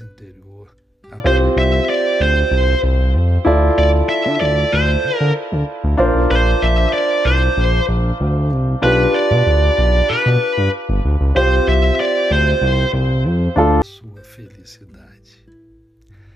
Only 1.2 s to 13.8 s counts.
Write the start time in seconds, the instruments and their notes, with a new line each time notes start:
1.24 analog synth bass C2, grand piano C4 F4 G4 C5, lead electric guitar C5
1.56 analog synth bass C2, lead electric guitar E5
1.90 lead electric guitar D5
2.20 analog synth bass D2, lead electric guitar C5
2.51 analog synth bass C2
2.83 analog synth bass C2
3.14 analog synth bass F2
3.45 analog synth bass D2, grand piano E4 F4 A4 D5
3.78 analog synth bass D2, lead electric guitar D5
4.09 lead electric guitar E5
4.26 analog synth bass D3
4.41 analog synth bass D2, lead electric guitar D5
4.72 analog synth bass D2, lead electric guitar C5
5.04 analog synth bass D3
5.17 analog synth bass D3, lead electric guitar A#4
5.52 analog synth bass D2
5.84 analog synth bass D2
5.97 analog synth bass A#1, grand piano D4 F4 A#4 C5
6.15 analog synth bass B1
6.31 analog synth bass A#1, lead electric guitar C5
6.62 analog synth bass A#1, lead electric guitar E5
6.93 lead electric guitar D5
7.25 analog synth bass C2, lead electric guitar C5
7.57 analog synth bass A#1
7.88 analog synth bass A#1
8.20 analog synth bass D2
8.52 analog synth bass C2
8.82 analog synth bass B1, grand piano D4 F4 G4 B4, lead electric guitar B4
9.14 lead electric guitar D5
9.31 analog synth bass B2
9.46 analog synth bass D2
9.78 analog synth bass B1
10.09 analog synth bass B2, lead electric guitar B4
10.26 analog synth bass B2
10.57 analog synth bass G2
10.89 analog synth bass G1
11.05 analog synth bass D2
11.21 analog synth bass C#2
11.35 analog synth bass C2, grand piano C4 F4 G4 C5, lead electric guitar C5
11.68 analog synth bass C2, lead electric guitar E5
12.00 lead electric guitar D5
12.31 analog synth bass D2, lead electric guitar C5
12.61 analog synth bass C2
12.93 analog synth bass C2
13.25 analog synth bass F2
13.56 analog synth bass D2, grand piano D4 F4 A4